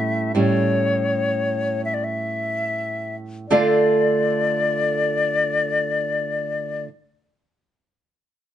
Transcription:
Already playing: A2 G3 C#4 E5
0.35 A2 G3 C#4 C#5
1.85 E5
1.94 D5
2.04 E5
3.48 D3 A3 F4 A4 D5
3.52 D5 F5

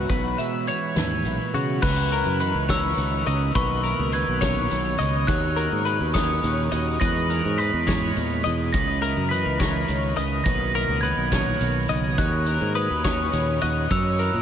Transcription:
Already playing: E3 B3 E4
0.10 B1 B2 B4, kick, closed hi-hat
0.38 G#3 E5, closed hi-hat
0.67 E3 C#5 G#6, closed hi-hat
0.96 D#2 G#2 B4, snare, closed hi-hat
1.25 B1 A#2, closed hi-hat
1.54 B2 C#3 F#4, closed hi-hat
1.82 C#2 C#3 B4 F#6, kick, crash
2.11 E4 A#4, closed hi-hat
2.26 F#2
2.40 E3 D#4 B4, closed hi-hat
2.54 C#2
2.69 E3 C#5 E6, kick, snare, closed hi-hat
2.97 C#2 D#3, closed hi-hat
3.27 C#2 C#3 D#5, closed hi-hat
3.55 B1 B2 D#3 A#3 B3 F#4 B4 C#6, kick, closed hi-hat
3.84 E4 A#4, closed hi-hat
3.99 C#2 F#4
4.12 D#3 B3 B4 G#6, closed hi-hat
4.28 B1
4.41 A#2 C#5, kick, snare, closed hi-hat
4.71 B1 B2, closed hi-hat
4.99 C#2 C#3 D#5, closed hi-hat
5.27 D#2 D#3 A#3 C#4 F#4 C#5 F#6, kick, closed hi-hat
5.56 F#4 A#4, closed hi-hat
5.72 G#2
5.85 A#3 F#4 B4, closed hi-hat
6.01 D#2
6.13 C#4 C#5 D#6, kick, snare, closed hi-hat
6.42 D#2 A#2, closed hi-hat
6.72 D#2 F#4 D#5, closed hi-hat
7.00 E2 E3 G#3 D#4 G#4 B4 A#6, kick, closed hi-hat
7.29 G#4 A#4, closed hi-hat
7.45 G#2
7.58 E3 D#4 B4 B6, closed hi-hat
7.73 E2
7.87 G#2 C#5, kick, snare, closed hi-hat
8.15 E2 A#2, closed hi-hat
8.44 E2 B2 D#5, closed hi-hat
8.73 C#2 C#3 B4 A#6, kick, closed hi-hat
9.02 E4 A#4, closed hi-hat
9.17 F#2
9.29 E3 D#4 B4 B6, closed hi-hat
9.46 C#2
9.59 E3 C#5, kick, snare, closed hi-hat
9.88 C#2 D#3, closed hi-hat
10.17 C#2 C#3 D#5, closed hi-hat
10.44 B1 B2 D#3 A#3 B4 A#6, kick, closed hi-hat
10.48 B3 F#4
10.75 E4 A#4, closed hi-hat
10.89 C#2 F#4
11.01 D#3 B3 B4 G#6, closed hi-hat
11.17 B1
11.32 A#2 C#5, kick, snare, closed hi-hat
11.61 B1 B2, closed hi-hat
11.89 B1 C#3 D#5, closed hi-hat
12.17 D#2 D#3 A#3 C#4 F#4 C#5 F#6, kick, closed hi-hat
12.46 E4 A#4, closed hi-hat
12.61 G#2 F#4
12.75 A#3 F#4 B4 D#6, closed hi-hat
12.90 D#2
13.04 C#4 C#5, kick, snare, closed hi-hat
13.33 D#2 A#2, closed hi-hat
13.62 D#2 F#4 D#5 F#6, closed hi-hat
13.90 F#2 C#5 E6, kick, closed hi-hat
14.19 E4 A#4, closed hi-hat
14.34 A#2

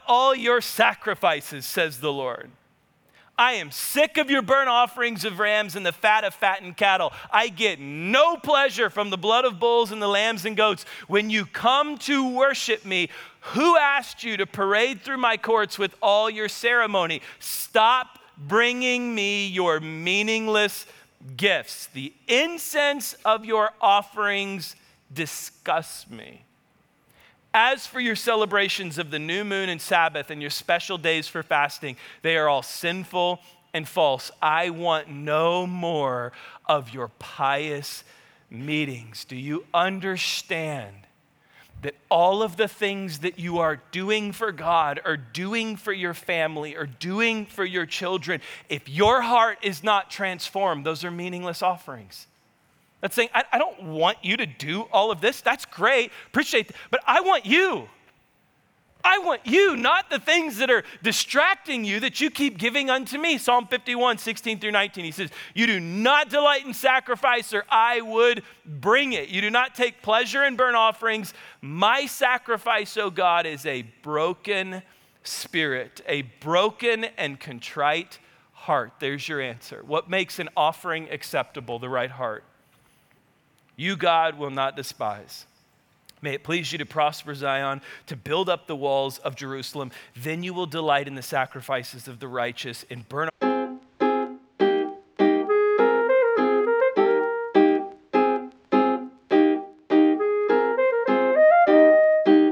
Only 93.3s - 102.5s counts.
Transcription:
93.41 C4 F4 G#4
94.00 C4 F4 G#4
94.60 A#3 D#4 G4
95.19 A#3 D#4 G4
95.49 G#4
95.78 C4 F4 G#4 A#4
96.09 C5
96.22 A#4
96.36 C4 F4 G#4
96.66 A#4
96.81 C5
96.96 A#3 D#4 G4 A#4
97.54 A#3 D#4 G4
98.13 C4 F4 G#4
98.72 C4 F4 G#4
99.31 A#3 D#4 G4
99.90 A#3 D#4 G4
100.19 G#4
100.48 C4 F4 G#4 A#4
100.77 C5
100.92 A#4
101.05 C4 F4 G#4 C5
101.35 D#5
101.51 F5
101.66 A#3 D#4 G4 D#5
102.25 A#3 D#4 G4

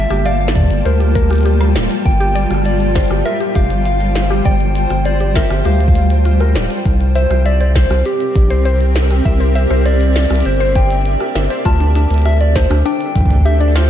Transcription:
Already playing: G3 A#3 F4 E5 G5 A5
0.10 G1 G4, cross-stick, closed hi-hat
0.26 D5 F5, closed hi-hat
0.41 F5
0.48 snare
0.55 D5, kick, closed hi-hat
0.58 kick
0.60 kick
0.63 kick
0.65 kick
0.68 G1, kick, closed hi-hat
0.85 D2 A#4 C5, closed hi-hat
1.00 G4, closed hi-hat
1.15 A#4, kick, closed hi-hat
1.30 G4, cross-stick, closed hi-hat
1.33 closed hi-hat
1.36 closed hi-hat
1.38 closed hi-hat
1.41 closed hi-hat
1.43 G4, closed hi-hat
1.46 closed hi-hat
1.61 cross-stick, closed hi-hat
1.76 D1, snare, closed hi-hat
1.91 closed hi-hat
2.05 G1 G5, kick, closed hi-hat
2.20 G4, closed hi-hat
2.35 D5, closed hi-hat
2.51 G1, cross-stick, closed hi-hat
2.54 cross-stick
2.58 cross-stick
2.62 D5, cross-stick, closed hi-hat
2.68 C5
2.80 closed hi-hat
2.95 C5, kick, snare, closed hi-hat
2.98 closed hi-hat
3.01 closed hi-hat
3.03 closed hi-hat
3.06 closed hi-hat
3.08 G1 G4, cross-stick, closed hi-hat
3.25 A#4 E5, closed hi-hat
3.40 G4, closed hi-hat
3.55 F1 G4 F5, kick, closed hi-hat
3.70 G1, closed hi-hat
3.85 F5, closed hi-hat
4.01 closed hi-hat
4.15 snare, closed hi-hat
4.30 G4, cross-stick
4.45 G1 D5 G5, kick, closed hi-hat
4.61 closed hi-hat
4.75 closed hi-hat
4.90 G1, cross-stick, closed hi-hat
5.05 C5 D5, closed hi-hat
5.20 G4, closed hi-hat
5.35 A#4 E5, kick, snare, closed hi-hat
5.50 G1 G4, cross-stick, closed hi-hat
5.65 D2 G4 F5, closed hi-hat
5.81 closed hi-hat
5.88 kick
5.95 closed hi-hat
6.10 closed hi-hat
6.25 F4, closed hi-hat
6.40 A#4, cross-stick, closed hi-hat
6.55 D1 D5, snare, closed hi-hat
6.71 closed hi-hat
6.85 C2 C4, kick, closed hi-hat
6.99 A#4, closed hi-hat
7.16 C5 E5, closed hi-hat
7.30 C2 G4 C5, cross-stick, closed hi-hat
7.38 E5
7.46 D5 E5, closed hi-hat
7.61 C5 D5, closed hi-hat
7.75 C5, kick, snare, closed hi-hat
7.90 C2, cross-stick, closed hi-hat
8.05 G4, closed hi-hat
8.20 closed hi-hat
8.35 A#1, kick, closed hi-hat
8.50 C2 C5, closed hi-hat
8.65 C5, closed hi-hat
8.72 D5
8.81 closed hi-hat
8.96 snare, closed hi-hat
9.11 cross-stick, closed hi-hat
9.25 C2 E5, kick, closed hi-hat
9.40 C5, closed hi-hat
9.55 C5 E5, closed hi-hat
9.70 C2 C5, cross-stick, closed hi-hat
9.85 C5 D5, closed hi-hat
10.01 D5, closed hi-hat
10.16 snare, closed hi-hat
10.21 closed hi-hat
10.26 closed hi-hat
10.30 C2, cross-stick, closed hi-hat
10.36 closed hi-hat
10.40 closed hi-hat
10.45 G1 C5, closed hi-hat
10.60 C5, closed hi-hat
10.75 C5 G5, kick, closed hi-hat
10.90 closed hi-hat
11.05 closed hi-hat
11.20 cross-stick, closed hi-hat
11.35 G1 E5, snare
11.50 C5, closed hi-hat
11.65 D2 D4 F4 A5, kick, closed hi-hat
11.80 D4, closed hi-hat
11.95 D4, closed hi-hat
12.00 A4
12.11 D2, closed hi-hat
12.14 closed hi-hat
12.18 closed hi-hat
12.22 E5, cross-stick, closed hi-hat
12.26 closed hi-hat
12.29 closed hi-hat
12.33 closed hi-hat
12.37 C5 D5 G5, closed hi-hat
12.41 closed hi-hat
12.56 C5, kick, snare, closed hi-hat
12.70 D2 D4, cross-stick, closed hi-hat
12.85 D4 G5, closed hi-hat
13.01 closed hi-hat
13.15 C2, kick, closed hi-hat
13.20 kick
13.25 kick
13.30 D2, kick, closed hi-hat
13.35 kick
13.40 kick
13.45 G4 E5, closed hi-hat
13.60 D4 D5, closed hi-hat
13.75 F4 C5, snare, closed hi-hat

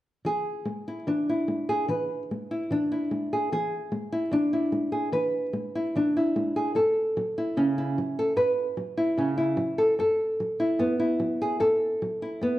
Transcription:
0.25 E3 G#4
0.65 G#3
0.88 E4
1.07 E3 D4
1.29 E4
1.48 G#3
1.69 G#4
1.88 E3 B4
2.31 G#3
2.51 E4
2.71 E3 D4
2.92 E4
3.11 G#3
3.33 G#4
3.52 E3 G#4
3.92 G#3
4.12 E4
4.31 E3 D4
4.53 E4
4.72 G#3
4.92 G#4
5.12 E3 B4
5.53 G#3
5.75 E4
5.96 E3 D4
6.17 E4
6.36 G#3
6.56 G#4
6.75 F#2 A4
7.17 F#3
7.38 E4
7.57 C#3 C#4
7.78 E4
7.98 F#3
8.19 A4
8.36 F#2 B4
8.77 F#3
8.97 E4
9.18 C#3 C#4
9.38 E4
9.57 F#3
9.78 A4
9.99 F#2 A4
10.40 F#3
10.60 E4
10.79 F#2 B3
11.00 E4
11.20 F#3
11.42 G#4
11.60 F#2 A4
12.02 F#3
12.22 E4
12.41 F#2 B3

